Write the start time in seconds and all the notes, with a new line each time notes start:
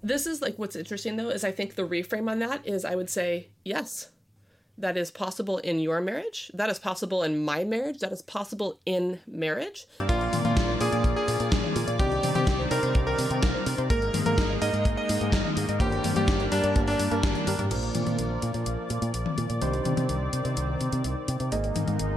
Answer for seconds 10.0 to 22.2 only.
Already playing: A#3 D5
10.09 A#1 F3 A#3 D4 F4 D5, kick, closed hi-hat
10.21 A#4, closed hi-hat
10.33 A#2 A#3, open hi-hat, high tom
10.45 A#2 A#3 F4, closed hi-hat, high tom
10.57 A#1 D4, kick, snare, closed hi-hat
10.69 D5
10.80 A#2 A#3 D4 F4 G#4 D5, open hi-hat
10.92 A#2 D5, closed hi-hat
11.04 A#1 A#3, kick, closed hi-hat
11.16 G#4 A#4
11.28 A#2 A#3, open hi-hat
11.40 A#2 A#3, closed hi-hat
11.52 A#1 D4, kick, snare, closed hi-hat
11.64 D5, high tom
11.76 A#2 F4, open hi-hat
11.87 A#2 D5, closed hi-hat
11.99 C2 D#3 G3 C4 D4 D#4 G4 D5, kick, closed hi-hat, high tom
12.11 G4, closed hi-hat
12.23 C3 C4, open hi-hat, high tom
12.35 C3 C4 G4, closed hi-hat, high tom
12.47 C2 D4, kick, snare, closed hi-hat
12.59 C5
12.71 C3 G3 D4 D#4 A#4 C5, open hi-hat
12.83 C3 C5, closed hi-hat
12.95 C2 C4, kick, closed hi-hat
13.07 G4 A#4
13.18 C3 C4, open hi-hat
13.30 C3 C4, closed hi-hat
13.42 C2 D4, kick, snare, closed hi-hat
13.54 C5
13.66 C3 D#4, open hi-hat
13.78 C3 C5, closed hi-hat
13.90 G#1 G#3 A#3 D#4 A#4, kick, closed hi-hat
14.02 A#4, closed hi-hat
14.14 G#2 A#3, open hi-hat, high tom
14.26 G#2 A#3 A#4, closed hi-hat, high tom
14.38 G#1 D#4, kick, snare, closed hi-hat
14.50 D#5
14.61 G#2 G#3 A#3 D#4 G#4 A#4 D#5, open hi-hat
14.73 G#2 D#5, closed hi-hat
14.85 G#1 A#3, kick, closed hi-hat
14.97 A#4 D#5
15.09 G#2 A#3, open hi-hat
15.21 G#2 A#3, closed hi-hat
15.32 G#1 D#4, kick, snare, closed hi-hat
15.45 D#5, high tom
15.57 G#2 G#4, open hi-hat
15.68 G#2 D#5, closed hi-hat
15.80 G1 G3 A#3 D4 G4 C5, kick, closed hi-hat, high tom
15.92 A#4, closed hi-hat
16.04 G2 A#3, open hi-hat, high tom
16.16 G2 A#3 G4, closed hi-hat, high tom
16.28 G1 D4, kick, snare, closed hi-hat
16.40 D5, closed hi-hat
16.52 G2 G3 A#3 D4 G4 A#4, snare, open hi-hat
16.64 G2 D5, closed hi-hat
16.76 G1 A#3, kick, closed hi-hat
16.88 D4 A#4, open hi-hat
16.99 G2 A#3, open hi-hat
17.11 G2 G3 A#3 D4 A#4, closed hi-hat
17.23 G1 D4, kick, snare, closed hi-hat, high tom
17.35 D5, closed hi-hat, high tom
17.47 G2 G3 A#3 D4 G4 A#4, open hi-hat
17.59 G2 D5, closed hi-hat, mid tom
17.71 A#1 F3 A#3 D4 A#4 D5, closed hi-hat, crash
17.83 A#4, closed hi-hat
17.95 A#2 A#3, closed hi-hat, high tom
18.07 A#2 A#3, closed hi-hat, high tom
18.19 A#1 D4, closed hi-hat
18.30 D5
18.42 A#2 F4, closed hi-hat
18.54 A#2 D5, closed hi-hat
18.66 A#1 A#3, closed hi-hat
18.78 A#4
18.90 A#2 A#3, closed hi-hat
19.02 A#2 A#3, closed hi-hat
19.14 A#1 D4, closed hi-hat
19.26 D5, high tom
19.37 A#2 F4, closed hi-hat
19.49 A#2 D5, closed hi-hat
19.61 C2 D#3 G3 C4 D4 D#4 C5, closed hi-hat, high tom
19.73 G4, closed hi-hat
19.85 C3 C4, closed hi-hat, high tom
19.97 C3 C4, closed hi-hat, high tom
20.09 C2, closed hi-hat
20.21 C5
20.33 C3 D#4, closed hi-hat
20.45 C3 C5, closed hi-hat
20.57 C2 C4, closed hi-hat
20.69 G4
20.81 C3 C4, closed hi-hat
20.92 C3 C4, closed hi-hat
21.04 C2 D4, closed hi-hat
21.16 C5
21.28 C3 D#4, closed hi-hat
21.40 C3 C5, closed hi-hat
21.52 G#1 G#3 A#3 D#4 G#4 D#5, closed hi-hat
21.64 A#4, closed hi-hat
21.76 G#2 A#3, closed hi-hat, high tom
21.88 G#2 A#3, closed hi-hat, high tom
21.99 G#1 D#4, closed hi-hat
22.11 D#5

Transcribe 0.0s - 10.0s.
This is like what's interesting though is I think the reframe on that is I would say yes. That is possible in your marriage, that is possible in my marriage, that is possible in marriage.